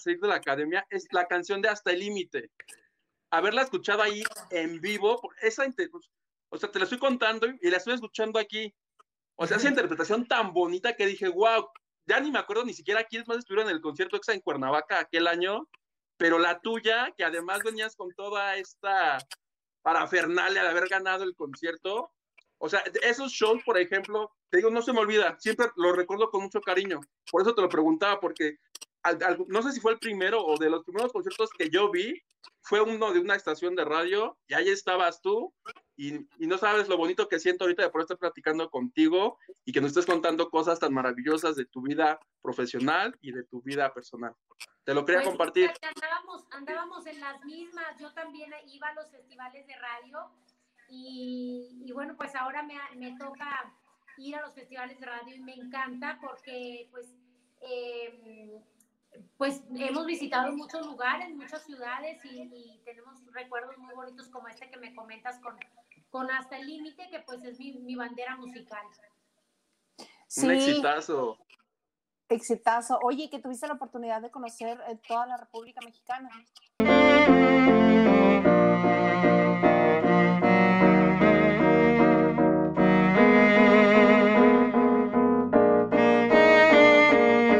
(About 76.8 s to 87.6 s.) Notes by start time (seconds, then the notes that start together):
Already playing: F2
76.88 F3 A3 C4 D4
77.27 F3 A3 C4
77.66 F3 A3 C4
78.05 F1 F3 G3 A3 C4
78.44 A#1 F3 A#3 D4
78.83 F3 A#3 D4
79.23 F3 A#3 D4
79.63 D#3 F3 A#3 D4
80.02 F3 A#3 D4
80.41 A#1 F3 F#3 A#3 D4
80.80 D#2 F#3 A#3 D#4
81.20 F#3 G#3 A#3 D#4
81.59 F#3 A#3 D#4
81.98 F#3 A#3 D#4
82.38 F#3 A#3 D#4
82.77 D#2 F#3 A#3 D#4
83.15 G#1 G#3 A#3 B3
83.55 G#3 A#3 B3
83.94 G#3 A#3 B3
84.34 G#3 A#3 B3
84.74 G#3 A#3 B3
85.12 F1 G#3 A#3 B3
85.52 A#1 G#3 A#3 D4
85.92 G#3 A#3 D4
86.30 G#3 A#3 D4 D#4
86.70 G#3 A#3 D4
87.09 G#3 A#3 D4
87.49 F#1 G#3 A#3 D4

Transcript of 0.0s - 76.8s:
salir de la academia, es la canción de Hasta el Límite. Haberla escuchado ahí en vivo, esa o sea, te la estoy contando y la estoy escuchando aquí. O sea, esa interpretación tan bonita que dije, wow, ya ni me acuerdo ni siquiera quiénes más estuvieron en el concierto EXA en Cuernavaca aquel año, pero la tuya, que además venías con toda esta parafernalia de haber ganado el concierto, o sea, esos shows, por ejemplo, te digo, no se me olvida, siempre lo recuerdo con mucho cariño. Por eso te lo preguntaba, porque no sé si fue el primero o de los primeros conciertos que yo vi, fue uno de una estación de radio y ahí estabas tú y, no sabes lo bonito que siento ahorita de poder estar platicando contigo y que nos estés contando cosas tan maravillosas de tu vida profesional y de tu vida personal. Te lo quería pues, compartir. Andábamos, andábamos en las mismas, yo también iba a los festivales de radio y, bueno, pues ahora me, me, toca ir a los festivales de radio y me encanta porque pues, em, pues hemos visitado muchos lugares, muchas ciudades y, tenemos recuerdos muy bonitos como este que me comentas con, con Hasta el Límite, que pues es mi, mi bandera musical. Un exitazo. Exitazo. Oye, que tuviste la oportunidad de conocer eh, toda la República Mexicana.